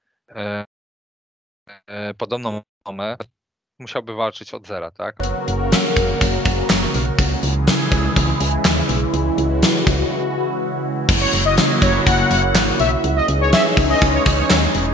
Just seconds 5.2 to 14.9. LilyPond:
<<
  \new Staff \with { instrumentName = "Analog polysynth" } { \time 4/4 \key fis \mixolydian \tempo 4 = 123 r1 | r1 | r1 | r16 cis''16 r16 dis''16 r8 cis''8 fis''8 fis''16 r8. e''16 r16 |
r16 dis''16 r16 cis''16 e''16 r8 dis''16 r16 cis''16 r16 cis''16 r4 | }
  \new Staff \with { instrumentName = "Analog synth pad" } { \time 4/4 \key fis \mixolydian << { ais'1 | gis'1 | fis'1 | fis'1 |
gis'1 | } \\ { <cis fis ais fis'>1 | <cis e gis e'>1~ | <cis e gis e'>1 | <cis fis ais e'>1 |
<e gis cis' dis'>1 | } >> }
  \new Staff \with { instrumentName = "FM bass" } { \clef bass \time 4/4 \key fis \mixolydian fis,,8 fis,,8. r16 fis,,8 fis,,8 fis,,8 fis,,8 b,,8 | cis,8 cis,8. r16 cis,8 cis,8 cis,8 dis,8 b,,8 | cis,8 cis,8. r16 cis,8 r2 | fis,,8 fis,,8. r16 fis,,8 fis,,8 fis,,8 gis,,8 b,,8 |
cis,8 cis,8. r16 cis,8 cis,8 cis,8 dis,8 e,,8 | }
  \new DrumStaff \with { instrumentName = "Drums" } \drummode { \time 4/4 hh8 hh8 <hh sn>8 <hh bd>8 <hh bd>8 <hh bd>8 <hc hh sn>8 hh8 | <hh bd>8 hh8 <hh sn>8 <hh bd>8 <hh bd>8 hh8 <hc hh sn>8 hh8 | hh8 hh8 <hh sn>8 <hh bd>8 r4 r4 | <cymc bd>8 hh8 <hh sn>8 <hh bd>8 <hh bd>8 hh8 <hc hh sn>8 hh8 |
hh8 hh8 <hh sn>8 <hho bd>8 <hh bd>8 <hh bd>8 <hc hh sn>8 hh8 | }
>>